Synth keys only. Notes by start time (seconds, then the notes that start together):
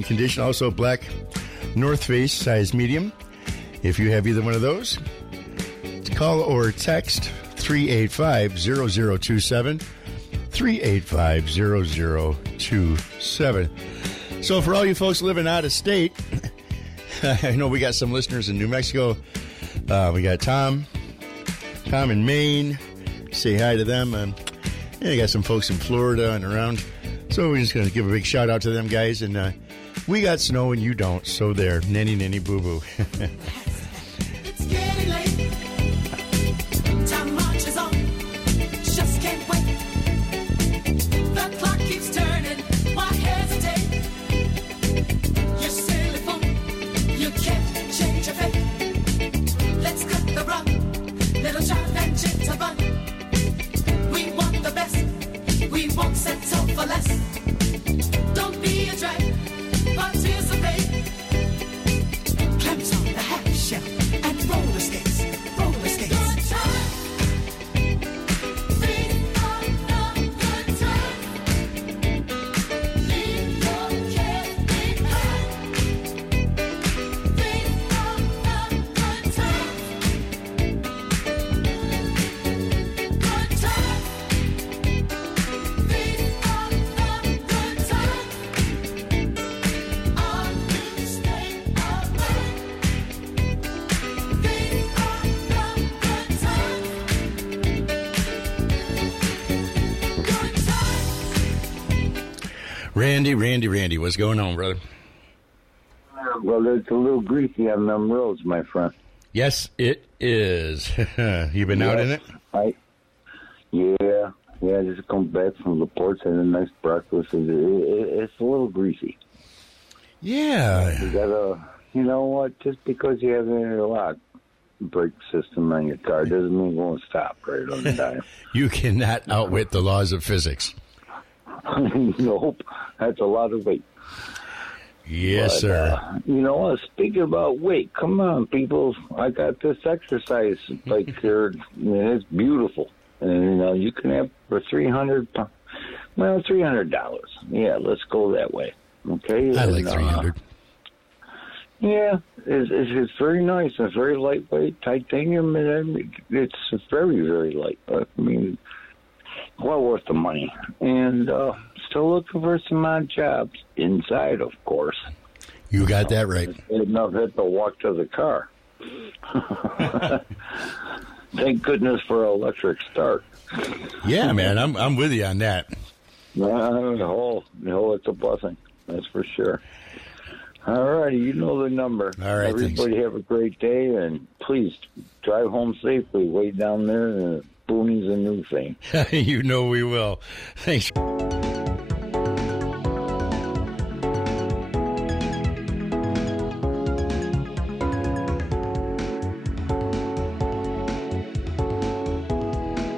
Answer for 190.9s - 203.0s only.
190.96 C#4 F#4 A4
192.14 C#4 F#4 A4
192.85 C#4 F#4 B4
194.03 C#4 F#4 A4
194.74 B3 E4 G#4
195.92 B3 E4 G#4
196.63 C#4 F4 G#4
197.81 C#4 F4 B4
198.52 C#4 F#4 A4
199.70 C#4 F#4 A4
200.41 C#4 F#4 A4
201.59 C#4 F#4 A4
202.30 B3 E4 G#4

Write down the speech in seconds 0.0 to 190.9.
condition. Also, black North Face, size medium. If you have either one of those, call or text 385 0027. 385 0027. So, for all you folks living out of state, I know we got some listeners in New Mexico. Uh, we got Tom, Tom in Maine. Say hi to them. Um, And I got some folks in Florida and around. So we're just going to give a big shout out to them guys. And uh, we got snow and you don't. So there, nanny nanny boo boo. Randy, Randy, Randy, what's going on, brother? Well, it's a little greasy on them roads, my friend. Yes, it is. you been out in it? I, yeah, yeah. I just come back from the ports had a nice breakfast. It, it, it's a little greasy. Yeah. You gotta, you know what? Just because you have an interlock brake system on your car doesn't mean it won't stop right on the dime. You cannot outwit the laws of physics. nope, that's a lot of weight. Yes, But, sir. uh, you know? Speaking about weight, come on, people. I got this exercise like here. and It's beautiful, and you know you can have for three hundred. Well, three hundred dollars. Yeah, let's go that way. Okay. I like And, uh, 300. Yeah, it's, it's, it's very nice. It's very lightweight, titanium, and it's very, very light. I mean, well worth the money. And uh, still looking for some odd jobs inside, of course. You got that right. Enough had to walk to the car. Thank goodness for electric start. Yeah, man, I'm I'm with you on that. Uh, oh, no, it's a blessing. That's for sure. All righty, you know the number. All right, Everybody have a great day, and please drive home safely way down there boonies and new thing. you know we will. Thanks,